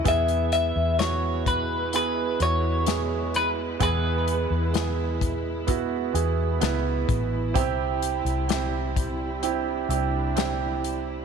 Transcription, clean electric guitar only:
0.08 0.51 E5 loud
0.53 0.99 E5 medium
0.99 1.43 C#5 medium
1.48 1.95 B4 medium
1.96 2.42 B4 medium
2.43 3.36 C#5 medium
3.36 3.49 B4 medium
3.83 4.71 B4 medium

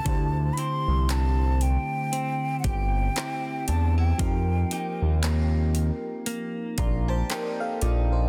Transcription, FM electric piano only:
0.05 4.15 D3 medium
0.05 4.15 A3 medium
0.05 4.16 E4 medium
0.05 4.17 G4 medium
0.09 4.17 C5 medium
4.18 8.29 F3 medium
4.18 8.29 C4 medium
4.18 6.75 D#4 medium
4.18 6.75 G4 medium
4.22 6.76 A#4 medium
6.79 7.07 D5 soft
6.79 7.07 A#5 medium
7.09 7.29 C5 medium
7.09 7.29 A5 medium
7.31 7.59 A#4 medium
7.31 7.59 G5 medium
7.60 7.81 A4 medium
7.60 7.81 F5 medium
7.82 8.11 F4 medium
7.82 8.10 D5 medium
8.12 8.29 D#4 medium
8.12 8.29 C5 medium

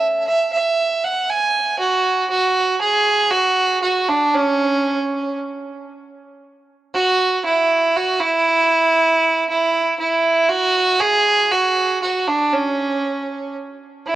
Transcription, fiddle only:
0.00 0.26 E5 medium
0.27 0.50 E5 medium
0.53 1.06 E5 medium
1.04 1.31 F#5 medium
1.30 1.78 G#5 loud
1.79 2.27 F#4 loud
2.30 2.78 F#4 loud
2.81 3.33 G#4 loud
3.31 3.82 F#4 loud
3.83 4.10 F#4 medium
4.09 4.36 D4 loud
4.35 5.38 C#4 loud
6.94 7.41 F#4 loud
7.45 7.98 E4 loud
7.96 8.22 F#4 medium
8.21 9.48 E4 loud
9.49 9.96 E4 loud
9.99 10.51 E4 loud
10.49 11.02 F#4 loud
11.00 11.53 G#4 loud
11.51 12.01 F#4 loud
12.02 12.29 F#4 medium
12.28 12.54 D4 loud
12.53 13.55 C#4 medium
14.06 14.15 E4 medium

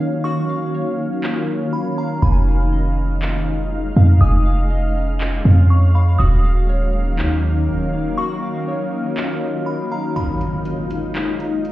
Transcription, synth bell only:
0.24 1.69 C#6 loud
1.73 1.97 B5 medium
1.98 2.22 A#5 medium
2.22 3.18 B5 medium
4.21 5.16 D#6 loud
5.70 5.94 C#6 medium
5.95 6.18 B5 medium
6.19 7.14 D#6 loud
8.18 9.62 C#6 loud
9.66 9.90 B5 medium
9.92 10.15 A#5 medium
10.16 11.11 B5 loud

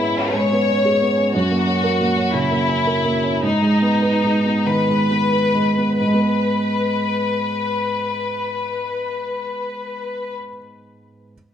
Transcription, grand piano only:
0.00 1.30 G#2 soft
0.00 0.52 B3 soft
0.00 0.17 C#4 soft
0.00 0.11 G#4 soft
0.17 0.45 C#4 soft
0.34 0.61 G#3 soft
0.52 0.79 B3 soft
0.69 0.95 C#4 soft
0.85 1.12 G#4 soft
1.02 1.28 B3 soft
1.17 1.34 C#4 soft
1.35 3.40 F#2 soft
1.51 1.77 A#3 soft
1.67 1.94 C#4 soft
1.84 2.11 A#4 soft
2.01 2.28 A#3 soft
2.17 2.45 C#4 soft
2.34 2.63 C#3 soft
2.51 2.80 A#3 soft
2.69 2.98 C#4 soft
2.87 3.16 A#4 soft
3.05 3.35 A#3 soft
3.23 3.43 C#4 soft
3.42 5.95 G#2 soft
3.62 3.94 G#3 soft
3.82 4.15 B3 soft
4.02 4.36 B4 soft
4.25 4.58 G#3 soft
4.46 4.80 B3 soft
4.66 5.01 D#3 soft
4.89 5.23 G#3 soft
5.11 5.46 B3 soft
5.33 5.69 B4 soft
5.55 5.90 G#3 soft
5.78 5.99 B3 soft
6.00 10.36 G#2 soft
6.07 10.43 G#3 soft
6.14 10.50 B3 soft
6.21 10.57 B4 soft

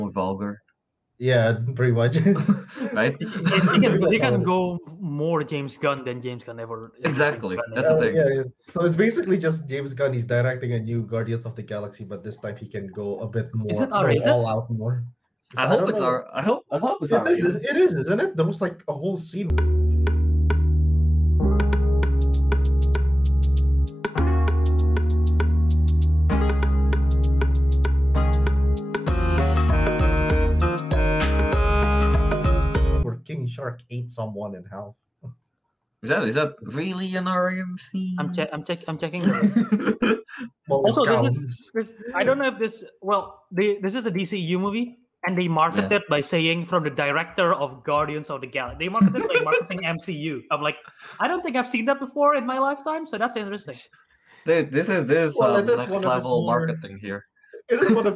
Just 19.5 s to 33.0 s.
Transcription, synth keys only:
19.50 21.37 D#3 medium
19.50 21.38 A#3 medium
19.50 21.39 C#4 medium
19.50 21.40 F#4 medium
21.40 23.82 D#3 medium
21.40 23.83 G#3 medium
21.40 23.84 C#4 medium
21.45 21.51 G4 medium
21.51 23.88 G#4 medium
24.15 26.27 D#3 medium
24.15 26.28 A#3 medium
24.15 26.28 C#4 medium
24.20 24.26 F4 medium
24.27 26.33 F#4 medium
26.29 28.11 D#3 medium
26.29 28.12 G#3 medium
26.29 28.12 C#4 medium
26.34 26.41 G4 medium
26.41 28.16 G#4 medium
28.14 29.05 D#3 medium
28.14 29.07 G#3 medium
28.14 29.07 C#4 medium
28.14 29.08 G#4 medium
29.06 29.28 D#3 medium
29.06 29.28 A#3 medium
29.06 29.29 C#4 medium
29.06 29.29 F#4 medium
29.37 29.48 D#3 medium
29.37 29.49 A#3 medium
29.37 29.49 C#4 medium
29.37 29.50 F#4 medium
29.55 30.28 D#3 medium
29.55 30.29 A#3 medium
29.55 30.29 C#4 medium
29.55 30.30 F#4 medium
31.21 31.72 D#3 medium
31.21 31.73 G#3 medium
31.21 31.73 C#4 medium
31.21 31.73 G#4 medium
31.82 31.93 D#3 medium
31.82 31.94 G#3 medium
31.82 31.94 C#4 medium
31.82 31.95 G#4 medium
32.00 32.06 C#3 medium
32.00 32.74 G#3 medium
32.00 32.74 C#4 medium
32.00 32.75 G#4 medium
32.06 32.77 D#3 medium

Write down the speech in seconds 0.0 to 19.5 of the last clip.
more vulgar, yeah, pretty much. right? He, he can, he can go more James Gunn than James Gunn ever. Exactly. Gunn That's ever. the thing. yeah, yeah. So it's basically just James Gunn. He's directing a new Guardians of the Galaxy, but this time he can go a bit more. Is it R-rated? all out more. I don't hope it's know. our. I hope. I hope it's It our. is, it is, isn't it? There was like a whole scene